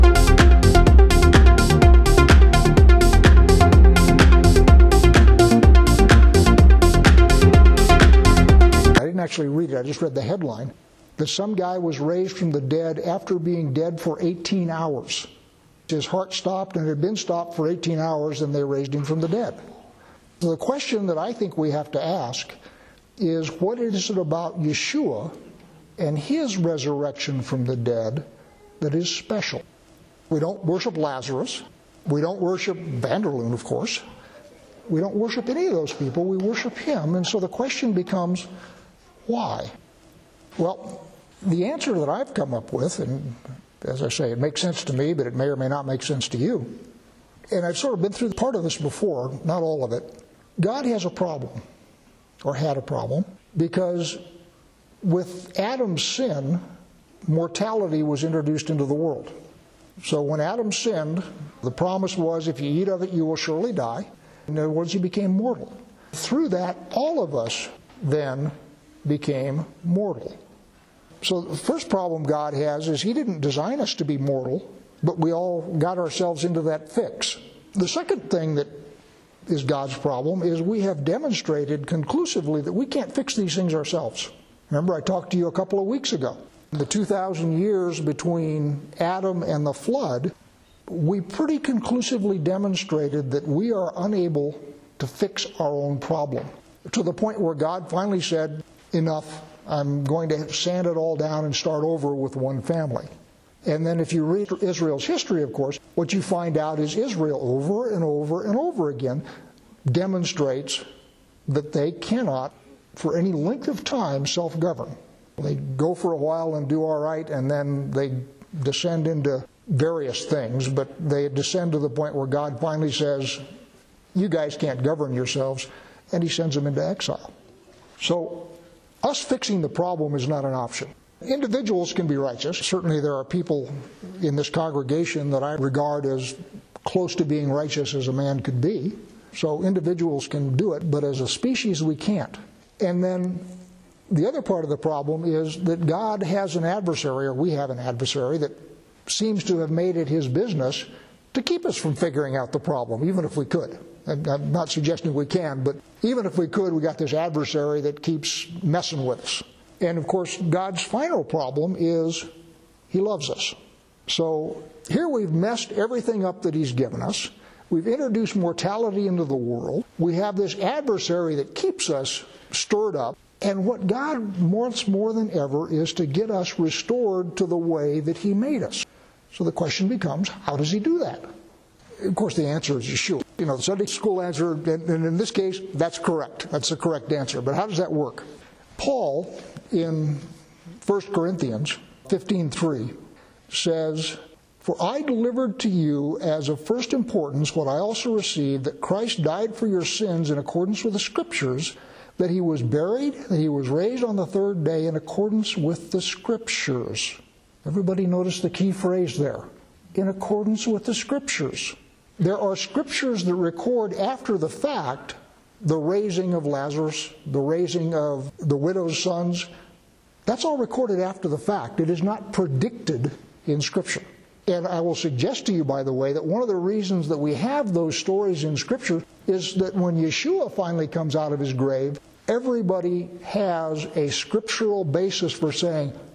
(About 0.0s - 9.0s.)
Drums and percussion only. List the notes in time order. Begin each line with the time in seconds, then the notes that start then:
0.15 open hi-hat
0.27 closed hi-hat
0.39 kick, clap, closed hi-hat
0.63 mid tom, open hi-hat
0.75 closed hi-hat
0.87 kick, closed hi-hat
1.11 open hi-hat
1.22 closed hi-hat
1.34 kick, clap, closed hi-hat
1.46 mid tom
1.58 open hi-hat
1.70 closed hi-hat
1.82 kick, closed hi-hat
2.06 open hi-hat
2.18 closed hi-hat
2.30 kick, clap, closed hi-hat
2.53 open hi-hat
2.65 closed hi-hat
2.77 kick, closed hi-hat
3.01 open hi-hat
3.13 closed hi-hat
3.25 kick, clap, closed hi-hat
3.37 mid tom
3.49 open hi-hat
3.61 closed hi-hat, mid tom
3.72 kick, closed hi-hat
3.96 open hi-hat
4.08 closed hi-hat
4.20 kick, clap, closed hi-hat
4.44 mid tom, open hi-hat
4.56 closed hi-hat
4.68 kick, closed hi-hat
4.92 open hi-hat
5.03 closed hi-hat
5.15 kick, clap, closed hi-hat
5.27 mid tom
5.39 open hi-hat
5.51 closed hi-hat
5.63 kick, closed hi-hat
5.87 open hi-hat
5.99 closed hi-hat
6.11 kick, clap, closed hi-hat
6.34 open hi-hat
6.46 closed hi-hat
6.58 kick, closed hi-hat
6.82 open hi-hat
6.94 closed hi-hat
7.06 kick, clap, closed hi-hat
7.18 mid tom
7.30 open hi-hat
7.42 closed hi-hat, mid tom
7.53 kick, closed hi-hat
7.77 open hi-hat
7.89 closed hi-hat
8.01 kick, clap, closed hi-hat
8.25 mid tom, open hi-hat
8.37 closed hi-hat
8.49 kick, closed hi-hat
8.72 open hi-hat
8.84 closed hi-hat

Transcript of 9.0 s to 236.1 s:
I didn't actually read it, I just read the headline that some guy was raised from the dead after being dead for 18 hours. His heart stopped and had been stopped for 18 hours, and they raised him from the dead. So the question that I think we have to ask is what is it about Yeshua and his resurrection from the dead that is special. We don't worship Lazarus. We don't worship Vanderleun, of course. We don't worship any of those people. We worship him. And so the question becomes why? Well, the answer that I've come up with, and as I say, it makes sense to me, but it may or may not make sense to you. And I've sort of been through part of this before, not all of it. God has a problem, or had a problem, because with Adam's sin, mortality was introduced into the world. So when Adam sinned, the promise was if you eat of it, you will surely die. In other words, he became mortal. Through that, all of us then became mortal. So the first problem God has is He didn't design us to be mortal, but we all got ourselves into that fix. The second thing that is God's problem is we have demonstrated conclusively that we can't fix these things ourselves. Remember, I talked to you a couple of weeks ago. The 2,000 years between Adam and the flood, we pretty conclusively demonstrated that we are unable to fix our own problem. To the point where God finally said, Enough, I'm going to sand it all down and start over with one family. And then, if you read Israel's history, of course, what you find out is Israel over and over and over again demonstrates that they cannot for any length of time self govern. They go for a while and do all right, and then they descend into various things, but they descend to the point where God finally says, You guys can't govern yourselves, and He sends them into exile. So, us fixing the problem is not an option. Individuals can be righteous. Certainly, there are people in this congregation that I regard as close to being righteous as a man could be. So, individuals can do it, but as a species, we can't. And then the other part of the problem is that God has an adversary, or we have an adversary, that seems to have made it his business to keep us from figuring out the problem, even if we could. I'm not suggesting we can, but even if we could, we got this adversary that keeps messing with us. And of course, God's final problem is He loves us. So here we've messed everything up that He's given us. We've introduced mortality into the world. We have this adversary that keeps us stirred up. And what God wants more than ever is to get us restored to the way that He made us. So the question becomes, how does He do that? Of course, the answer is Yeshua. You know, the Sunday school answer, and in this case, that's correct. That's the correct answer. But how does that work? Paul, in 1 Corinthians 15.3, says, For I delivered to you as of first importance what I also received, that Christ died for your sins in accordance with the Scriptures, that he was buried, that he was raised on the third day in accordance with the Scriptures. Everybody notice the key phrase there. In accordance with the Scriptures. There are scriptures that record after the fact the raising of Lazarus, the raising of the widow's sons. That's all recorded after the fact. It is not predicted in Scripture. And I will suggest to you, by the way, that one of the reasons that we have those stories in Scripture is that when Yeshua finally comes out of his grave, everybody has a scriptural basis for saying,